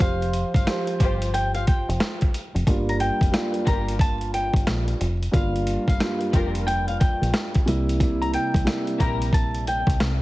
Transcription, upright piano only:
0.00 F3 F4 G4 C5
0.67 F3 F4 G4 C5
2.66 G2 G3 A#3 F4
3.31 G2 G3 A#3 F4
5.31 G2 G3 A#3 F4
6.00 G2 G3 A#3 F4
7.66 C3 G3 A#3 E4
8.00 C3 G3 A#3 E4
8.65 C3 G3 A#3 E4

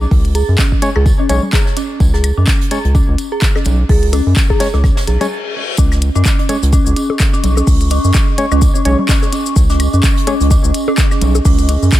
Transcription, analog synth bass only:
0.11 C#2
0.48 F#2
0.96 C#2
1.29 B1
2.00 C#2
2.37 F#2
2.85 C#2
3.08 C#2
3.66 B1
3.89 C#2
4.26 F#2
4.74 C#2
5.07 B1
5.78 C#2
6.15 F#2
6.63 C#2
6.86 C#2
7.44 B1
7.67 C#2
8.04 F#2
8.51 C#2
8.85 B1
9.56 C#2
9.93 F#2
10.40 C#2
10.64 C#2
11.22 B1
11.45 C#2
11.82 F#2

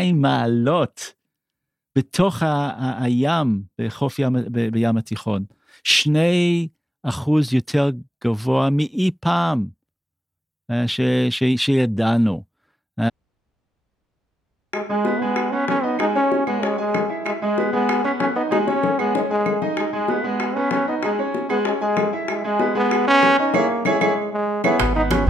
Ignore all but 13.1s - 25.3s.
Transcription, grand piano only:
14.90 G#3 G#4
15.05 B3 B4
15.22 G#3 G#4
15.52 B3 B4
15.83 D#4 D#5
15.99 G#3 G#4
16.15 C#4 C#5
16.47 G#3 G#4
16.62 C#4 C#5
16.78 G#4 G#5
17.09 E4 E5
17.42 G#3 G#4
17.57 B3 B4
17.73 G#3 G#4
18.04 B3 B4
18.35 D#4 D#5
18.51 G#3 G#4
18.67 C#4 C#5
18.99 G#3 G#4
19.15 C#4 C#5
19.31 G#4 G#5
19.62 D#4 D#5
19.93 G#3 G#4
20.09 B3 B4
20.24 G#3 G#4
20.56 B3 B4
20.87 D#4 D#5
21.04 G#3 G#4
21.19 C#4 C#5
21.49 G#3 G#4
21.65 C#4 C#5
21.81 G#4 G#5
22.13 E4 E5
22.44 G#3 G#4
22.59 B3 B4
22.75 G#3 G#4
23.07 B3 B4
23.39 D#4 D#5
23.54 E4 G#4 C#5
23.86 E4 G#4 C#5
24.01 E4 G#4 C#5
24.64 E4 G#4 C#5
24.96 B3 B4

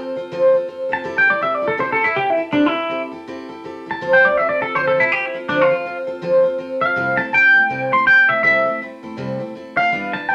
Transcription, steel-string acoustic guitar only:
Already playing: C4 F4 A4 C5
0.16 C4 F4 A4 C5
0.31 D3 F3 C4 F4 A4 C5
0.54 C4 F4 C5
0.68 C4 F4 A4 C5
0.89 C4 F4 A4 C5
1.04 C4 E4 G4 A4
1.26 E4 G4 A4
1.41 C4 E4 G4 A4
1.62 E4 G4 A4
1.77 C4 E4 G4 A4
2.00 E4 G4 A4
2.15 C4 E4 G4 A4
2.37 E4 G4 A4
2.52 C4 E4 G4 A4
2.73 A4
2.89 C4 E4 G4 A4
3.12 E4 G4 A4
3.27 C4 E4 G4 A4
3.49 E4 G4 A4
3.64 C4 E4 G4 A4
3.86 E4 G4 A4
4.01 D3 F3 C4 F4 A4 C5
4.23 C4 F4 A4 C5
4.39 C4 F4 A4 C5
4.60 C4 F4 A4 C5
4.75 D3 F3 C4 F4 A4 C5
4.96 C4 F4 A4 C5
5.12 C4 F4 A4 C5
5.34 C4 F4 A4 C5
5.49 D3 F3 C4 F4 A4 C5
5.71 C4 F4 A4 C5
5.85 C4 F4 A4 C5
6.07 C4 F4 A4 C5
6.21 D3 F3 C4 F4 A4 C5
6.42 C4 F4 A4 C5
6.58 C4 F4 A4 C5
6.81 C4 F4 A4 C5
6.96 C3 G3 A3 C4 E4 A4
7.17 A3 C4 E4 A4
7.32 A3 C4 E4 A4
7.54 A3 C4 E4 A4
7.70 C3 G3 A3 C4 E4 A4
7.92 A3 C4 E4 A4
8.07 A3 C4 A4
8.28 A3 C4 E4 A4
8.44 C3 G3 A3 C4 E4 A4
8.66 A3 C4 E4 A4
8.82 A3 C4 E4 A4
9.03 A3 C4 E4 A4
9.17 C3 G3 A3 C4 E4 A4
9.39 A3 C4 E4 A4
9.55 A3 C4 E4 A4
9.77 A3 C4 E4 A4
9.92 G3 B3 D4 E4 B4
10.14 D4 E4 B4
10.29 B3 D4 E4 B4

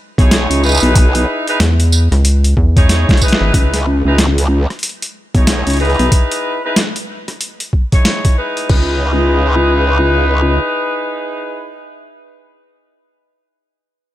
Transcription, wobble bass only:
0.18 B1
0.50 C#2
0.82 B1
3.54 C#2
4.05 C#2
5.34 B1
5.67 C#2
5.99 B1
8.69 C#2

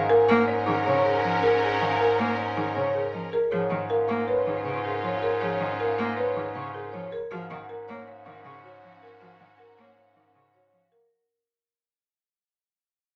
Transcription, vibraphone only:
Already playing: F5
0.09 G#5
0.29 A#4
0.47 D#5
0.66 G#4
0.86 C#5
1.04 A#4
1.24 D#5
1.43 G#4
1.62 D#5
1.80 F5
1.99 G#5
2.18 A#4
2.37 D#5
2.56 G#4
2.75 C#5
2.94 A#4
3.13 D#5
3.32 G#4
3.50 C#5
3.69 D#5
3.89 F5
4.08 A#4
4.27 C#5
4.47 G#4
4.65 B4
4.85 A#4
5.04 C#5
5.22 G#4
5.40 C#5
5.60 D#5
5.79 F5
5.99 A#4
6.17 C#5
6.36 G#4
6.55 B4
6.74 A#4
6.92 C#5
7.11 G#4
7.31 F5
7.50 F#5
7.69 A#5
7.88 C#5
8.08 F5
8.26 A#4
8.45 D#5
8.63 C#5
8.83 F5
9.02 A#4
9.21 F5
9.40 F#5
9.59 A#5
9.78 C#5
9.97 F5
10.16 A#4
10.34 D#5
10.53 C#5
10.73 F5
10.92 A#4

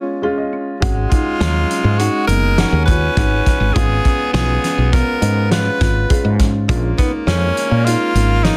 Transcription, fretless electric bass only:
0.82 G#1
1.40 D#2
1.84 G#2
2.28 F#1
2.72 D#2
3.17 G#1
3.60 G#1
3.76 G#1
4.34 B1
4.78 B1
5.22 G#2
5.81 G#1
6.25 G#2
6.69 A#1
7.27 F2
7.71 A#2
8.15 G#1

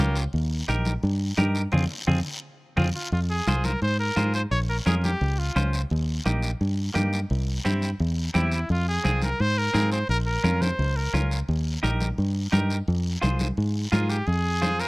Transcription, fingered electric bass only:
0.00 C#2
0.34 D#2
0.69 A#1
1.03 G2
1.38 G2
1.73 F2
2.08 F2
2.78 F2
3.12 F2
3.47 C2
3.82 G#2
4.17 G#2
4.51 A#1
4.87 F2
5.21 C#2
5.56 C#2
5.91 D#2
6.26 A#1
6.61 G2
6.96 G2
7.31 C2
7.65 G2
8.00 E2
8.35 E2
8.70 F2
9.05 C2
9.40 G#2
9.75 G#2
10.09 A#1
10.44 F2
10.79 C#2
11.14 C#2
11.49 D#2
11.83 A#1
12.18 G2
12.53 G2
12.88 F2
13.23 C2
13.58 G#2
13.93 G#2
14.28 F2

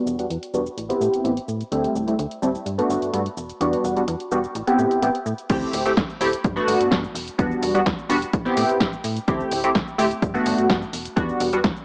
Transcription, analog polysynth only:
Already playing: G3 B3 D4 F#4
0.19 G3 B3 D4 F#4
0.54 G3 B3 D4 F#4
0.89 B3 C4 E4 G4
1.24 B3 C4 E4 G4
1.72 G3 A3 C4 E4
2.07 G3 A3 C4 E4
2.42 G3 A3 C4 E4
2.78 A3 B3 D4 F#4
3.13 A3 B3 D4 F#4
3.60 G3 B3 D4 F#4
3.96 G3 B3 D4 F#4
4.31 G3 B3 D4 F#4
4.67 B3 C4 E4 G4
5.02 B3 C4 E4 G4
5.50 A3 C4 E4 G4
5.86 A3 C4 E4 G4
6.21 A3 C4 E4 G4
6.56 A3 B3 D4 F#4
6.91 A3 B3 D4 F#4
7.38 G3 B3 D4 F#4
7.74 G3 B3 D4 F#4
8.09 G3 B3 D4 F#4
8.45 B3 C4 E4 G4
8.80 B3 C4 E4 G4
9.28 A3 C4 E4 G4
9.64 A3 C4 E4 G4
9.98 A3 C4 E4 G4
10.34 A3 B3 D4 F#4
10.69 A3 B3 D4 F#4
11.16 G3 B3 D4 F#4
11.53 G3 B3 D4 F#4

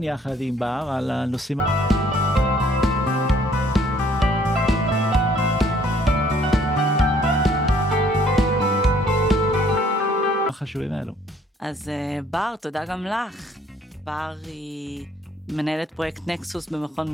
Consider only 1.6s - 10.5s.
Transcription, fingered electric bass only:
1.67 G1
1.90 G1
2.13 G1
2.36 C2
2.60 C2
2.83 C2
3.06 C3
3.29 C2
3.52 C2
3.75 C2
3.98 C2
4.22 A1
4.44 A1
4.68 A1
4.91 A2
5.14 A1
5.37 A1
5.60 A1
5.84 A1
6.06 D2
6.30 D2
6.53 D2
6.76 D3
6.99 D2
7.23 D2
7.45 D2
7.68 G1
8.14 G1
8.38 G1
8.60 G2
8.84 G1
9.06 G1
9.30 G1
9.53 G1

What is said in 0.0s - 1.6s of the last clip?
יחד עם בר על הנושאים